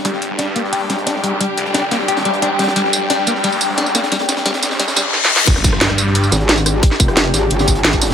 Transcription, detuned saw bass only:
\new Staff \with { instrumentName = "Detuned saw bass" } { \clef bass \time 4/4 \key c \minor \tempo 4 = 177 g,,4 g,4. aes,,4. | r8 f,,4 aes,,8 g,,4 aes,,4 | g,,4 g,4. aes,,4. | r8 f,,4 aes,,8 f,,4 r4 |
g,,4 g,4. r4. | r1 | }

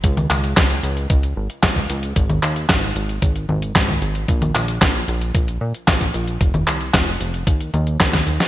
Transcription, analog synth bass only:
\new Staff \with { instrumentName = "Analog synth bass" } { \clef bass \time 4/4 \key aes \major \tempo 4 = 113 des,8 des,8 des,8 des,8 des,8 aes,,8 des,8 des,8 | aes,,8 ees,8 aes,,8 aes,,8 aes,,8 aes,,8 aes,,8 aes,,8 | bes,,8 bes,,8 bes,,8 bes,,8 bes,,8 bes,8 bes,,8 bes,,8 | f,,8 c,8 f,,8 f,,8 ees,8 ees,8 ees,8 ees,8 | }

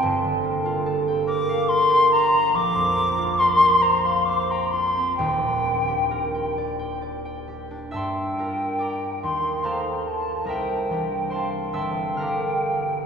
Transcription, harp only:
\new Staff \with { instrumentName = "Harp" } { \time 6/8 \key g \minor \tempo 4. = 47 << { r2. | r2. | r2. | <e'' a'' c''' e'''>4 <d'' g'' bes'' d'''>4 <c'' f'' a'' c'''>4 |
<bes' e'' g'' bes''>4 <c'' f'' a'' c'''>8 <e'' a'' c''' e'''>8 <f'' bes'' d''' f'''>4 | } \\ { <g,, g, f' a' f'' g''>16 d16 bes16 f'16 a'16 g''16 bes'16 f''16 bes'16 g''16 f'16 bes16 | bes,,16 f,16 c'16 f'16 bes'16 g''16 c''16 f''16 c''16 g''16 f'16 c'16 | <ees,, ees,>16 bes,16 d'16 g'16 bes'16 g''16 d''16 g''16 d''16 g''16 g'16 d'16 | g,8 <d' f' g' bes'>4 ees,8 <a ees' g' a'>4 |
c,8 <e d' g'>4 g,,8 <d d' g' bes'>4 | } >> }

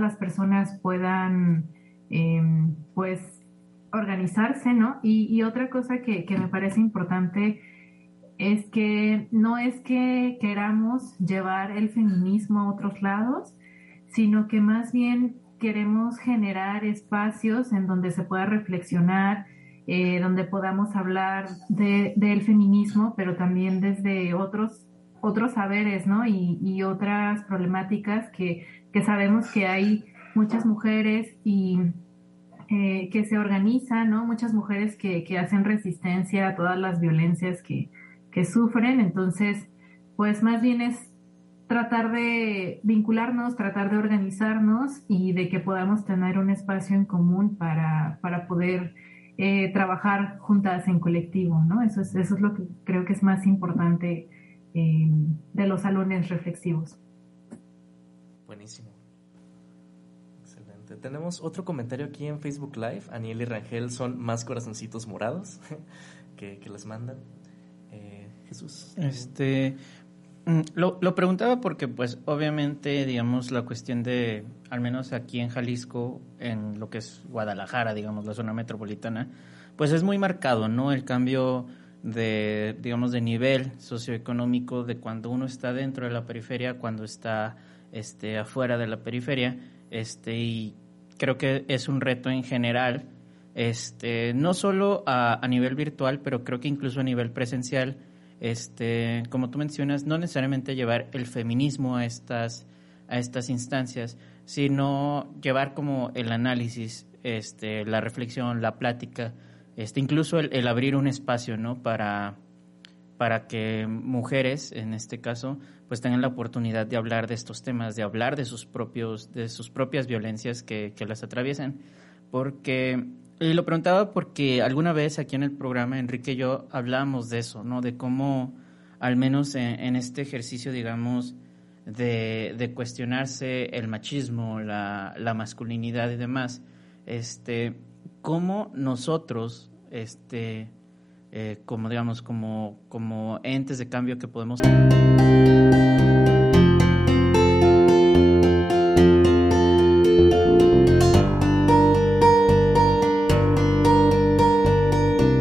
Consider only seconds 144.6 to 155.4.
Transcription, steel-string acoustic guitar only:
\new Staff \with { instrumentName = "Steel-string acoustic guitar" } { \time 4/4 \key g \minor \tempo 4 = 111 <c c' ees' g'>8 c'8 g'8 ees'8 g'8 ees'8 c'8 f8 | f8 c'8 a'8 f'8 a'8 f'8 c'8 f'8 | f8 c'8 a'8 f'8 a'8 f'8 c'8 ees'16 f'16 | g,8 d'8 bes'8 d'8 bes'8 d'8 bes'8 d'8 |
g,8 d'8 bes'8 d'8 bes'8 d'8 bes'8 d'8 | }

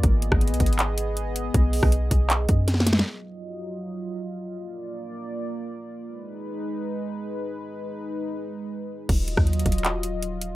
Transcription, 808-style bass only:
\new Staff \with { instrumentName = "808-style bass" } { \clef bass \time 4/4 \key ees \minor \tempo 4 = 159 aes,,8. aes,,8 ces,16 aes,,2~ aes,,8 | b,,8. b,,8. b,,4 fis,4. | r1 | r1 |
r1 | r1 | ees,,8. ees,8. ees,,2~ ees,,8 | }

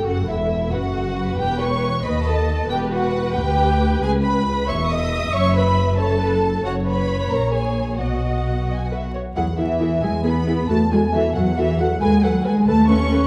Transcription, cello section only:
\new Staff \with { instrumentName = "Cello section" } { \clef bass \time 6/8 \key e \dorian \tempo 4. = 91 fis,8 e,4 fis,4. | e,4. dis,4. | e,4. d,4. | \key e \major cis,4. e,4. |
fis,2. | fis,4. ais,4. | b,2~ b,8 r8 | fis8 e4 gis8 b4 |
a8 gis8 e8 fis8 e8 fis8 | gis8 fis8 gis8 a8 cis'4 | }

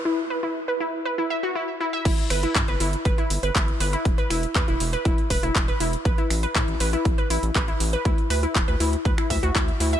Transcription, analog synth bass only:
\new Staff \with { instrumentName = "Analog synth bass" } { \clef bass \time 4/4 \key g \major \tempo 4 = 120 r1 | g,,16 r16 g,,16 r16 g,16 g,,16 g,,16 r16 g,,16 r16 g,,16 g,,16 g,,16 r16 g,,16 r16 | e,,16 r16 e,,16 r16 e,16 e,,16 e,,16 r16 e,,16 r16 e,,16 e,,16 e,,16 r16 e,,16 r16 | a,,16 r16 a,,16 r16 a,16 a,,16 a,,16 r16 a,,16 r16 a,,16 a,,16 a,,16 r16 a,,16 r16 |
d,16 r16 d,16 r16 d,,16 d,16 d,16 r16 d,16 r16 d,16 d,16 d,16 r16 d,16 r16 | }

